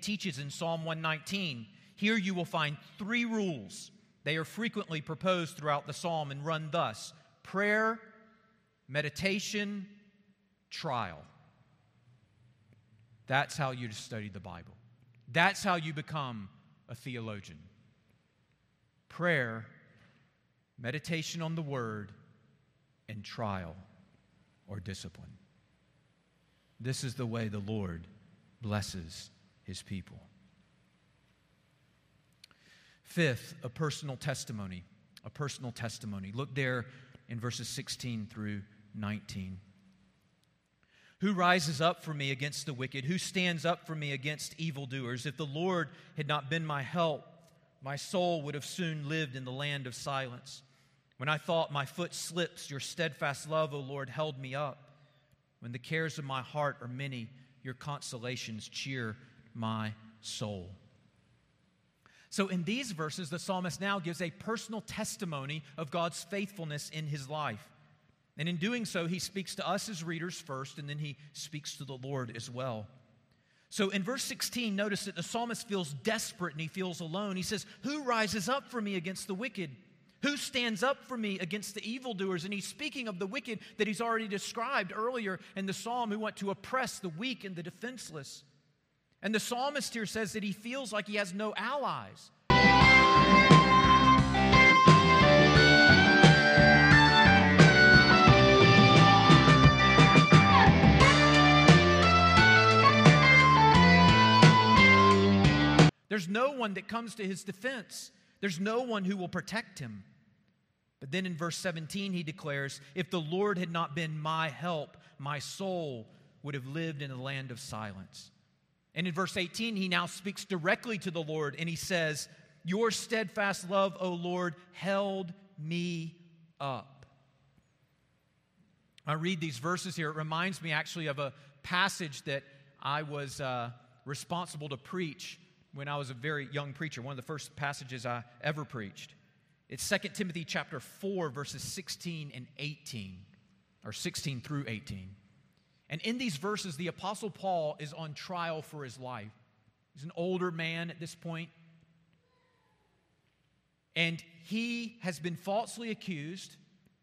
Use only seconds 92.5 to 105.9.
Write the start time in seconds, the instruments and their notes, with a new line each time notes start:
Already playing: fingered electric bass C2, overdriven electric guitar C3 E3
92.50 overdriven electric guitar G3 C4 G4, lead electric guitar B4
92.63 overdriven electric guitar G3 C4 G4, high conga
92.80 overdriven electric guitar C3 E3 G3 C4 G4, lead electric guitar C5, kick, open hi-hat
93.15 fingered electric bass B1, overdriven electric guitar E3 G3 C4 G4, low conga
93.32 high conga
93.49 fingered electric bass B1, overdriven electric guitar C3 E3 G3 C4 G4, snare, open hi-hat
93.83 fingered electric bass C2, overdriven electric guitar E3 G3 C4 G4, kick, low conga
94.02 muted overdriven electric guitar stroke, snare
94.18 kick, open hi-hat
94.34 overdriven electric guitar G3 C4 G4
94.52 overdriven electric guitar E3 G3 C4 G4, lead electric guitar C5, kick
94.70 muted overdriven electric guitar stroke
94.85 fingered electric bass G2, overdriven electric guitar C3 E3 G3 C4 G4, snare, open hi-hat
95.03 fingered electric bass E2
95.20 fingered electric bass D2, overdriven electric guitar D3 A3 D4 F#4, lead electric guitar D5, kick, high conga
95.37 overdriven electric guitar A3 D4 F#4, high conga
95.53 overdriven electric guitar D3 A3 D4 F#4, lead electric guitar F#5, kick, open hi-hat
95.87 fingered electric bass F#2, overdriven electric guitar D3 A3 D4 F#4, lead electric guitar F#5, low conga
96.01 lead electric guitar G5
96.06 high conga
96.21 fingered electric bass D2, overdriven electric guitar D3 A3 D4 F#4, snare, open hi-hat
96.56 fingered electric bass D2, overdriven electric guitar D3 A3 D4 F#4, kick, low conga
96.74 muted overdriven electric guitar stroke
96.91 lead electric guitar A5, kick, open hi-hat
97.08 overdriven electric guitar A3 D4 F#4
97.24 fingered electric bass F#2, overdriven electric guitar D3 A3 D4 F#4, lead electric guitar G5, kick
97.43 muted overdriven electric guitar stroke
97.58 fingered electric bass C2, overdriven electric guitar D3 A3 D4 F#4, lead electric guitar F#5, snare, open hi-hat
97.93 overdriven electric guitar D3 A3 D4 F#4, kick, high conga, low conga
98.10 overdriven electric guitar A3 D4 F#4, lead electric guitar E5, high conga
98.27 fingered electric bass C2, overdriven electric guitar C3 E3 G3 C4 G4, lead electric guitar D5, kick, high tom, low conga
98.61 fingered electric bass A1, overdriven electric guitar E3 G3 C4 G4, high tom
98.78 high tom, high conga
98.95 fingered electric bass A1, overdriven electric guitar C3 E3 G3 C4 G4, snare
99.28 fingered electric bass C2, overdriven electric guitar E3 G3 C4 G4, snare, low conga
99.47 muted overdriven electric guitar stroke, snare
99.63 kick, mid tom
99.80 overdriven electric guitar G3 C4 G4
99.97 overdriven electric guitar E3 G3 C4 G4, snare
100.15 muted overdriven electric guitar stroke, snare, high conga
100.31 fingered electric bass G2, overdriven electric guitar C3 E3 G3 C4 G4, snare
100.50 fingered electric bass F#2
100.66 fingered electric bass E2, overdriven electric guitar E3 G3 C4 G4, kick, high conga, low conga
100.82 fingered electric bass D2, overdriven electric guitar G3 C4 G4, floor tom, high conga
101.00 fingered electric bass D2, overdriven electric guitar D3, lead electric guitar D5, kick, crash
101.34 ride
101.68 fingered electric bass F2, overdriven electric guitar F3, snare, ride
102.02 lead electric guitar E5, ride
102.37 fingered electric bass A2, overdriven electric guitar A3, lead electric guitar F#5, kick, ride
102.56 lead electric guitar E5
102.71 ride
102.84 lead electric guitar C#5
102.89 lead electric guitar D5
103.05 fingered electric bass D2, overdriven electric guitar D3, snare, ride
103.22 lead electric guitar C5
103.40 ride
103.57 lead electric guitar A4
103.74 fingered electric bass F2, overdriven electric guitar F3, lead electric guitar B4, kick, ride
104.08 fingered electric bass A2, overdriven electric guitar A3, kick, ride
104.42 snare, ride
104.76 fingered electric bass G2, overdriven electric guitar G3, lead electric guitar C5, kick, ride
105.11 ride
105.44 fingered electric bass D2, overdriven electric guitar D3, kick, ride
105.79 snare, ride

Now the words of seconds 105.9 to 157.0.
There's no one that comes to his defense, there's no one who will protect him. But then in verse 17, he declares, If the Lord had not been my help, my soul would have lived in a land of silence. And in verse 18, he now speaks directly to the Lord and he says, Your steadfast love, O Lord, held me up. I read these verses here. It reminds me actually of a passage that I was uh, responsible to preach when I was a very young preacher, one of the first passages I ever preached. It's 2 Timothy chapter 4 verses 16 and 18 or 16 through 18. And in these verses the apostle Paul is on trial for his life. He's an older man at this point. And he has been falsely accused